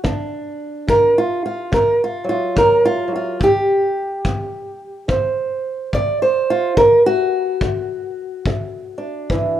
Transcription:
0, 0, Header, 1, 3, 480
1, 0, Start_track
1, 0, Tempo, 841515
1, 21, Time_signature, 4, 2, 24, 8
1, 5471, End_track
2, 0, Start_track
2, 0, Title_t, "Steel-string acoustic guitar"
2, 0, Program_c, 0, 25
2, 21, Note_on_c, 0, 50, 78
2, 23, Note_on_c, 0, 62, 46
2, 463, Note_off_c, 0, 50, 0
2, 499, Note_on_c, 0, 50, 57
2, 510, Note_on_c, 0, 70, 94
2, 661, Note_off_c, 0, 62, 0
2, 665, Note_off_c, 0, 70, 0
2, 673, Note_on_c, 0, 65, 82
2, 824, Note_off_c, 0, 65, 0
2, 830, Note_on_c, 0, 65, 79
2, 942, Note_off_c, 0, 50, 0
2, 980, Note_on_c, 0, 50, 77
2, 986, Note_off_c, 0, 65, 0
2, 991, Note_on_c, 0, 70, 80
2, 1146, Note_off_c, 0, 70, 0
2, 1163, Note_on_c, 0, 65, 71
2, 1280, Note_on_c, 0, 54, 43
2, 1300, Note_off_c, 0, 65, 0
2, 1307, Note_on_c, 0, 65, 82
2, 1423, Note_off_c, 0, 50, 0
2, 1459, Note_on_c, 0, 50, 70
2, 1464, Note_off_c, 0, 65, 0
2, 1471, Note_on_c, 0, 70, 85
2, 1626, Note_off_c, 0, 70, 0
2, 1628, Note_on_c, 0, 65, 91
2, 1749, Note_off_c, 0, 54, 0
2, 1756, Note_on_c, 0, 54, 36
2, 1784, Note_off_c, 0, 65, 0
2, 1800, Note_on_c, 0, 65, 74
2, 1902, Note_off_c, 0, 50, 0
2, 1920, Note_off_c, 0, 54, 0
2, 1937, Note_on_c, 0, 43, 69
2, 1950, Note_off_c, 0, 65, 0
2, 1960, Note_on_c, 0, 67, 92
2, 2381, Note_off_c, 0, 43, 0
2, 2424, Note_on_c, 0, 43, 61
2, 2864, Note_off_c, 0, 43, 0
2, 2898, Note_on_c, 0, 48, 84
2, 2900, Note_off_c, 0, 67, 0
2, 2902, Note_on_c, 0, 72, 52
2, 3342, Note_off_c, 0, 48, 0
2, 3382, Note_off_c, 0, 72, 0
2, 3382, Note_on_c, 0, 48, 66
2, 3391, Note_on_c, 0, 74, 86
2, 3546, Note_off_c, 0, 74, 0
2, 3548, Note_on_c, 0, 72, 85
2, 3709, Note_on_c, 0, 65, 90
2, 3824, Note_off_c, 0, 48, 0
2, 3861, Note_off_c, 0, 65, 0
2, 3862, Note_on_c, 0, 50, 77
2, 3863, Note_on_c, 0, 70, 89
2, 3865, Note_off_c, 0, 72, 0
2, 4022, Note_off_c, 0, 70, 0
2, 4029, Note_on_c, 0, 66, 108
2, 4304, Note_off_c, 0, 50, 0
2, 4346, Note_on_c, 0, 50, 63
2, 4786, Note_off_c, 0, 50, 0
2, 4830, Note_on_c, 0, 50, 78
2, 5121, Note_on_c, 0, 62, 44
2, 5268, Note_off_c, 0, 50, 0
2, 5306, Note_on_c, 0, 52, 61
2, 5471, Note_off_c, 0, 52, 0
2, 5471, Note_off_c, 0, 62, 0
2, 5471, Note_off_c, 0, 66, 0
2, 5471, End_track
3, 0, Start_track
3, 0, Title_t, "Drums"
3, 26, Note_on_c, 9, 36, 59
3, 83, Note_off_c, 9, 36, 0
3, 505, Note_on_c, 9, 36, 67
3, 562, Note_off_c, 9, 36, 0
3, 985, Note_on_c, 9, 36, 61
3, 1042, Note_off_c, 9, 36, 0
3, 1464, Note_on_c, 9, 36, 67
3, 1521, Note_off_c, 9, 36, 0
3, 1944, Note_on_c, 9, 36, 63
3, 2001, Note_off_c, 9, 36, 0
3, 2423, Note_on_c, 9, 36, 68
3, 2480, Note_off_c, 9, 36, 0
3, 2903, Note_on_c, 9, 36, 59
3, 2960, Note_off_c, 9, 36, 0
3, 3383, Note_on_c, 9, 36, 59
3, 3440, Note_off_c, 9, 36, 0
3, 3862, Note_on_c, 9, 36, 65
3, 3919, Note_off_c, 9, 36, 0
3, 4341, Note_on_c, 9, 36, 61
3, 4398, Note_off_c, 9, 36, 0
3, 4823, Note_on_c, 9, 36, 67
3, 4880, Note_off_c, 9, 36, 0
3, 5304, Note_on_c, 9, 36, 65
3, 5361, Note_off_c, 9, 36, 0
3, 5471, End_track
0, 0, End_of_file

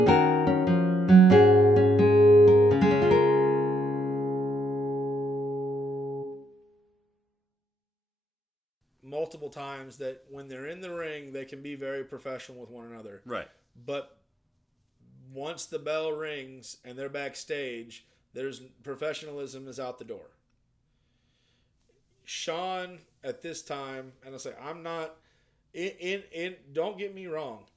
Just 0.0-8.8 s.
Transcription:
0, 0, Header, 1, 2, 480
1, 0, Start_track
1, 0, Key_signature, -5, "major"
1, 0, Tempo, 625000
1, 37, Time_signature, 4, 2, 24, 8
1, 999, Tempo, 684151
1, 1479, Tempo, 736196
1, 1959, Tempo, 766284
1, 5772, End_track
2, 0, Start_track
2, 0, Title_t, "Nylon-string guitar"
2, 0, Program_c, 0, 24
2, 47, Note_on_c, 0, 51, 64
2, 51, Note_on_c, 0, 61, 54
2, 58, Note_on_c, 0, 66, 52
2, 64, Note_on_c, 0, 70, 63
2, 350, Note_off_c, 0, 61, 0
2, 360, Note_on_c, 0, 61, 52
2, 510, Note_off_c, 0, 51, 0
2, 513, Note_on_c, 0, 53, 55
2, 833, Note_on_c, 0, 54, 51
2, 836, Note_off_c, 0, 53, 0
2, 984, Note_off_c, 0, 61, 0
2, 990, Note_off_c, 0, 66, 0
2, 991, Note_off_c, 0, 70, 0
2, 997, Note_on_c, 0, 44, 63
2, 999, Note_off_c, 0, 54, 0
2, 1002, Note_on_c, 0, 61, 53
2, 1007, Note_on_c, 0, 66, 53
2, 1010, Note_on_c, 0, 68, 59
2, 1314, Note_off_c, 0, 61, 0
2, 1323, Note_on_c, 0, 61, 58
2, 1480, Note_on_c, 0, 56, 51
2, 1796, Note_off_c, 0, 68, 0
2, 1799, Note_on_c, 0, 70, 45
2, 1940, Note_off_c, 0, 56, 0
2, 1940, Note_off_c, 0, 70, 0
2, 1942, Note_off_c, 0, 61, 0
2, 1943, Note_off_c, 0, 66, 0
2, 1951, Note_on_c, 0, 49, 56
2, 1958, Note_off_c, 0, 44, 0
2, 2017, Note_on_c, 0, 56, 55
2, 2077, Note_on_c, 0, 61, 53
2, 2144, Note_on_c, 0, 65, 49
2, 2202, Note_on_c, 0, 70, 52
2, 4144, Note_off_c, 0, 49, 0
2, 4209, Note_off_c, 0, 56, 0
2, 4269, Note_off_c, 0, 61, 0
2, 4337, Note_off_c, 0, 65, 0
2, 4394, Note_off_c, 0, 70, 0
2, 5772, End_track
0, 0, End_of_file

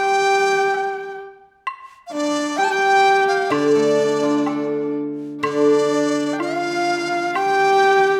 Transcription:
0, 0, Header, 1, 6, 480
1, 0, Start_track
1, 0, Tempo, 928793
1, 861, Time_signature, 2, 2, 24, 8
1, 1816, Tempo, 955414
1, 4169, End_track
2, 0, Start_track
2, 0, Title_t, "Erhu"
2, 0, Program_c, 0, 110
2, 0, Note_on_c, 0, 79, 81
2, 619, Note_off_c, 0, 79, 0
2, 1100, Note_on_c, 0, 74, 80
2, 1321, Note_off_c, 0, 74, 0
2, 1336, Note_on_c, 0, 79, 87
2, 1399, Note_off_c, 0, 79, 0
2, 1402, Note_on_c, 0, 79, 89
2, 1808, Note_on_c, 0, 74, 72
2, 1816, Note_off_c, 0, 79, 0
2, 2534, Note_off_c, 0, 74, 0
2, 2783, Note_on_c, 0, 74, 64
2, 3231, Note_on_c, 0, 79, 52
2, 3239, Note_off_c, 0, 74, 0
2, 3263, Note_on_c, 0, 77, 78
2, 3270, Note_off_c, 0, 79, 0
2, 3749, Note_on_c, 0, 79, 92
2, 3757, Note_off_c, 0, 77, 0
2, 4169, Note_off_c, 0, 79, 0
2, 4169, End_track
3, 0, Start_track
3, 0, Title_t, "Dizi"
3, 0, Program_c, 1, 73
3, 0, Note_on_c, 1, 79, 105
3, 598, Note_off_c, 1, 79, 0
3, 1069, Note_on_c, 1, 77, 69
3, 1097, Note_on_c, 1, 74, 97
3, 1105, Note_off_c, 1, 77, 0
3, 1332, Note_on_c, 1, 79, 96
3, 1340, Note_off_c, 1, 74, 0
3, 1365, Note_on_c, 1, 81, 82
3, 1373, Note_off_c, 1, 79, 0
3, 1405, Note_on_c, 1, 79, 100
3, 1412, Note_off_c, 1, 81, 0
3, 1690, Note_off_c, 1, 79, 0
3, 1693, Note_on_c, 1, 77, 82
3, 1814, Note_on_c, 1, 74, 92
3, 1822, Note_off_c, 1, 77, 0
3, 2537, Note_off_c, 1, 74, 0
3, 2789, Note_on_c, 1, 74, 85
3, 3248, Note_off_c, 1, 74, 0
3, 3273, Note_on_c, 1, 77, 90
3, 3725, Note_off_c, 1, 77, 0
3, 3741, Note_on_c, 1, 79, 98
3, 4169, Note_off_c, 1, 79, 0
3, 4169, End_track
4, 0, Start_track
4, 0, Title_t, "Horsehead fiddle"
4, 0, Program_c, 2, 110
4, 0, Note_on_c, 2, 67, 78
4, 603, Note_off_c, 2, 67, 0
4, 1103, Note_on_c, 2, 62, 78
4, 1337, Note_on_c, 2, 67, 85
4, 1344, Note_off_c, 2, 62, 0
4, 1399, Note_off_c, 2, 67, 0
4, 1402, Note_on_c, 2, 67, 84
4, 1817, Note_on_c, 2, 62, 73
4, 1824, Note_off_c, 2, 67, 0
4, 2538, Note_off_c, 2, 62, 0
4, 2786, Note_on_c, 2, 62, 73
4, 3270, Note_on_c, 2, 65, 79
4, 3277, Note_off_c, 2, 62, 0
4, 3740, Note_on_c, 2, 67, 96
4, 3747, Note_off_c, 2, 65, 0
4, 4169, Note_off_c, 2, 67, 0
4, 4169, End_track
5, 0, Start_track
5, 0, Title_t, "Guzheng"
5, 0, Program_c, 3, 107
5, 1810, Note_on_c, 3, 50, 63
5, 1936, Note_on_c, 3, 57, 47
5, 2054, Note_on_c, 3, 62, 42
5, 2174, Note_on_c, 3, 65, 42
5, 2298, Note_on_c, 3, 69, 41
5, 2772, Note_off_c, 3, 50, 0
5, 2778, Note_on_c, 3, 50, 63
5, 2906, Note_off_c, 3, 57, 0
5, 3027, Note_off_c, 3, 62, 0
5, 3148, Note_off_c, 3, 65, 0
5, 3268, Note_off_c, 3, 69, 0
5, 4169, Note_off_c, 3, 50, 0
5, 4169, End_track
6, 0, Start_track
6, 0, Title_t, "Drums"
6, 383, Note_on_c, 9, 77, 47
6, 435, Note_off_c, 9, 77, 0
6, 863, Note_on_c, 9, 76, 59
6, 914, Note_off_c, 9, 76, 0
6, 1339, Note_on_c, 9, 77, 43
6, 1391, Note_off_c, 9, 77, 0
6, 1817, Note_on_c, 9, 76, 58
6, 1868, Note_off_c, 9, 76, 0
6, 2293, Note_on_c, 9, 76, 43
6, 2293, Note_on_c, 9, 77, 43
6, 2344, Note_off_c, 9, 76, 0
6, 2344, Note_off_c, 9, 77, 0
6, 2781, Note_on_c, 9, 76, 68
6, 2832, Note_off_c, 9, 76, 0
6, 3266, Note_on_c, 9, 76, 45
6, 3316, Note_off_c, 9, 76, 0
6, 3746, Note_on_c, 9, 76, 57
6, 3796, Note_off_c, 9, 76, 0
6, 4169, End_track
0, 0, End_of_file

